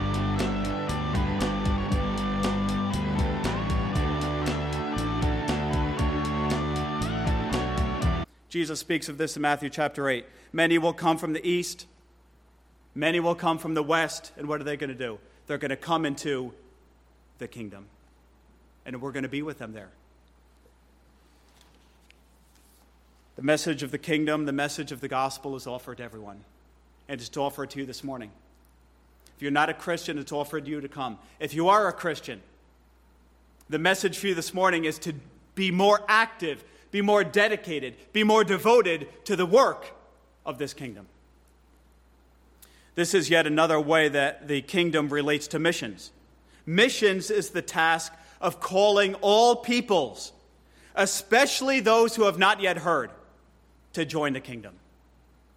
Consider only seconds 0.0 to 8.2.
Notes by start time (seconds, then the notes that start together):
Already playing: G1 G2 D3 G3 B3 D4 G4 B4 D5 G5 A5
0.12 D3 G3, snare, open hi-hat
0.36 G2 D3 E5, open hi-hat
0.40 G3, snare
0.63 D3 G3, open hi-hat
0.88 D2 G2 D3 G3 D5, open hi-hat
1.13 G2 G3 B3 D4 G4 B4, kick, open hi-hat
1.17 D3
1.39 G1 G2 D3 G3 B3 D4 G4 D5, snare, open hi-hat
1.65 D3 G3, kick, snare, open hi-hat
1.78 C#5
1.89 G1 G2 B3 D5, kick, open hi-hat
1.93 D3 G3 D4 G4 B5
2.16 D3 G3, open hi-hat
2.41 G2 D3 G3, snare, open hi-hat
2.67 D3 G3, open hi-hat
2.91 D2 G2 D3 B4, open hi-hat
2.95 G3
3.16 G3 G4 A4, kick, open hi-hat
3.20 G2 D3 B3 D4
3.43 A1 G2 D3 G3 B3 D4 C#5, snare, open hi-hat
3.47 G4
3.68 D3 G3, kick, open hi-hat
3.93 D2 D3 A3 D4 D5 F#5 A5 E6, kick, open hi-hat
3.97 D4 F#4
4.19 A3 D4, snare, open hi-hat
4.43 D3 A3 E5, open hi-hat
4.48 D4, snare
4.71 A3 D4, open hi-hat
4.93 A1 D5
4.97 D3 A3 D4, open hi-hat
5.21 D3 D4 F#4 A4, kick, open hi-hat
5.26 A3
5.48 D2 D3 A3 D4 F#4, snare, open hi-hat
5.71 B4, kick, open hi-hat
5.75 A3 D4
5.97 D2 D3 A3 F#4 C#5, kick, open hi-hat
6.02 D4
6.25 A3 D4, open hi-hat
6.48 D3 A3 D5, snare, open hi-hat
6.52 D4
6.75 A3 D4, open hi-hat
7.00 A1 D3 A3 D4 F#5, open hi-hat
7.25 D3 A3 D4 F#4 A4, kick, open hi-hat
7.49 B1 D3 A3 C#5, open hi-hat
7.54 D4 F#4, snare
7.77 A3 D4, kick, open hi-hat
8.01 E2 B2 E3 B4 D5 E5 G5, kick, open hi-hat
8.05 G3 B3 E4